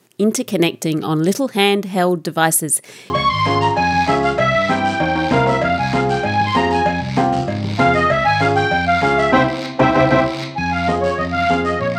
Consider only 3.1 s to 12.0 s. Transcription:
3.14 C#2 C#6, cowbell, long guiro
3.29 G#1 C6
3.45 C#4 F4 G#4, cowbell, high conga, short guiro
3.61 A#5, short guiro
3.76 F2 G#5, cowbell, long guiro
3.92 high conga
4.07 C#2 C#4 F4 G#4 E5, cowbell, high conga, short guiro
4.23 F5, short guiro
4.38 C2 E5, cowbell, long guiro
4.54 G2
4.69 C4 E4 G4 G5, cowbell, high conga, short guiro
4.85 short guiro
5.00 E2, cowbell, high timbale, long guiro
5.15 high timbale
5.31 C2 C4 E4 A#4 F5, cowbell, high conga, low conga, short guiro
5.46 E5, low timbale, short guiro
5.62 F2 F5, cowbell, long guiro
5.78 C2 G#5
5.93 C4 F4 G#4 F5, cowbell, high conga, short guiro
6.09 G5, short guiro
6.23 G#2 G#5, cowbell, long guiro
6.40 high conga
6.45 C6
6.54 F2 C4 F4 G#4 A#5, cowbell, high conga, low timbale, short guiro
6.71 G#5, short guiro
6.86 F2, cowbell, long guiro
7.00 C2
7.17 C4 F4 G4, cowbell, high conga, short guiro
7.32 low conga, short guiro
7.48 G#2, cowbell, long guiro
7.64 high conga
7.79 F2 C4 F4 G#4 F5, cowbell, high conga, low conga, short guiro
7.94 D#5, short guiro
8.09 C#2 E5, cowbell, long guiro
8.25 G#1 G#5
8.40 C#4 F4 G#4 F5, cowbell, high conga, short guiro
8.56 G5, short guiro
8.71 F2, cowbell, long guiro
8.88 F5
9.01 C#2 C#4 F4 G#4 F5, cowbell, high conga, short guiro
9.18 E5, short guiro
9.32 C2 C4 E4 G4 C5 E5 G5, low conga, high timbale, long guiro
9.79 C2 C4 E4 G4 C5 E5 G5, low conga, high timbale, long guiro
9.94 C2 C4 E4 G4 C5 E5 G5, low conga, high timbale, long guiro
10.09 C2 C4 E4 G4 C5 E5 G5, low conga, high timbale, long guiro
10.56 F2 G#5, long guiro
10.72 F5
10.88 C4 F4 G#4 D#5, high conga, short guiro
11.01 C#5, short guiro
11.18 F2 D#5, long guiro
11.32 F5, high conga
11.49 F2 C4 F4 G#4, high conga, short guiro
11.65 D#5, short guiro
11.80 A#1 C#5, long guiro
11.95 F5

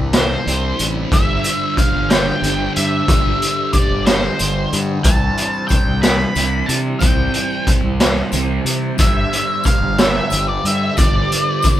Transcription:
Already playing: C2 C3 E3 G3 C4 D4 B5
0.13 snare, closed hi-hat
0.17 C5
0.46 C2 C3 G3 C4, closed hi-hat
0.79 A1, closed hi-hat
1.11 G1 G2 D3 G3 D4 C5 E5, kick, closed hi-hat
1.44 closed hi-hat
1.77 F5, kick, closed hi-hat
1.93 G1
2.10 G5, snare, closed hi-hat
2.42 G1 G2 D3 G3, closed hi-hat
2.76 G2 E5, closed hi-hat
3.08 G1 G2 D3 G3, kick, closed hi-hat
3.42 closed hi-hat
3.73 D5, kick, closed hi-hat
3.91 G1
4.06 C5, snare, closed hi-hat
4.39 G1 G2 D3 G3, closed hi-hat
4.73 G2, closed hi-hat
5.03 C2 C3 E3 G3 C4 A5, kick, closed hi-hat, tambourine
5.37 closed hi-hat
5.53 tambourine
5.68 G5, kick, closed hi-hat, tambourine
5.86 C2
6.02 B5, snare, closed hi-hat
6.35 C2 C3 G3 C4, closed hi-hat, tambourine
6.66 C3 A5, closed hi-hat
6.99 C2 C3 G3 C4 G5, kick, closed hi-hat, tambourine
7.34 closed hi-hat
7.50 tambourine
7.67 kick, closed hi-hat
7.83 C2
8.00 snare, closed hi-hat
8.32 C2 C3 G3 C4, closed hi-hat, tambourine
8.65 C3, closed hi-hat
8.97 G1 G2 D3 G3 D4 C5 E5, kick, closed hi-hat, tambourine
9.33 closed hi-hat
9.48 tambourine
9.63 F5, kick, closed hi-hat, tambourine
9.81 G1
9.98 E5, snare, closed hi-hat
10.30 G1 G2 D3 G3, closed hi-hat, tambourine
10.48 D5
10.64 G2 E5, closed hi-hat
10.97 G1 G2 D3 G3 D5, kick, closed hi-hat, tambourine
11.32 closed hi-hat
11.62 kick, closed hi-hat, tambourine

